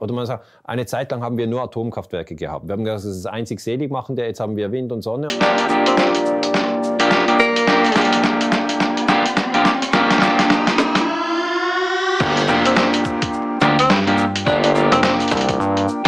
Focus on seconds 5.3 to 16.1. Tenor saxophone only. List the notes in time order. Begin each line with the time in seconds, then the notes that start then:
5.41 D4
5.58 D4
5.87 C4
5.98 C4
7.39 A#3
12.66 C4
12.77 C4
13.79 C4
14.46 D4
14.63 D4
14.92 C4
15.03 C4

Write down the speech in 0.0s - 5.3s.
Oder man sagt, eine Zeit lang haben wir nur Atomkraftwerke gehabt. Wir haben gesagt, das ist das einzig Seligmachende, jetzt haben wir Wind und Sonne.